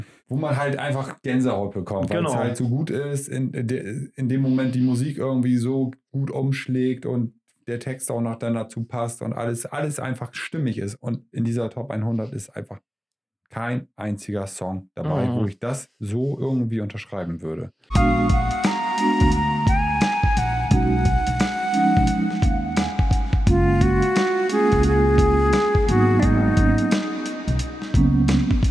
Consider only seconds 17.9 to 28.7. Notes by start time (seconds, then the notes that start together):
17.94 A#1 G#3 B3 D4 F#4 F5, kick, closed hi-hat
18.29 F#5, kick, closed hi-hat
18.51 closed hi-hat
18.64 A#5, snare, closed hi-hat
18.97 G#3 B3 D4 F#4, closed hi-hat
19.20 D2, kick, closed hi-hat
19.32 A#5, closed hi-hat
19.67 G#5, kick, closed hi-hat
20.01 snare, closed hi-hat
20.23 kick
20.37 A#1 F#5, closed hi-hat
20.70 B1 G#3 C#4 D#4 F#4 F#5, kick, closed hi-hat
21.05 kick, closed hi-hat
21.27 B1, closed hi-hat
21.40 snare, closed hi-hat
21.72 F3 G#3 C#4 D#4, closed hi-hat
21.97 B1, kick
22.07 closed hi-hat
22.30 snare
22.42 D#2 F5, kick, closed hi-hat
22.65 F#5
22.77 G#5, snare, closed hi-hat
22.99 kick
23.11 kick, closed hi-hat
23.33 kick
23.46 F#1 G#3 A#3 C#4 F4, kick, closed hi-hat
23.81 F#4, kick, closed hi-hat
24.02 closed hi-hat
24.16 snare, closed hi-hat
24.49 G#3 A3 C#4 F4 G#4, closed hi-hat
24.57 A#3
24.72 C#2, kick, closed hi-hat
24.83 G#4, closed hi-hat
25.18 kick, closed hi-hat
25.53 snare, closed hi-hat
25.75 kick
25.86 G#1 F#3 A#3 B3 D#4 F#4, closed hi-hat
26.20 G#1 D4, kick, closed hi-hat
26.25 D#4
26.56 G#1 F#3 A#3 B3 C#4, kick, closed hi-hat
26.78 closed hi-hat
26.91 snare, closed hi-hat
27.26 closed hi-hat
27.47 B1, closed hi-hat
27.59 closed hi-hat
27.82 snare
27.94 C#2 F#3 A#3 B3 C#4, kick, closed hi-hat
28.28 snare, closed hi-hat
28.51 kick
28.63 kick, closed hi-hat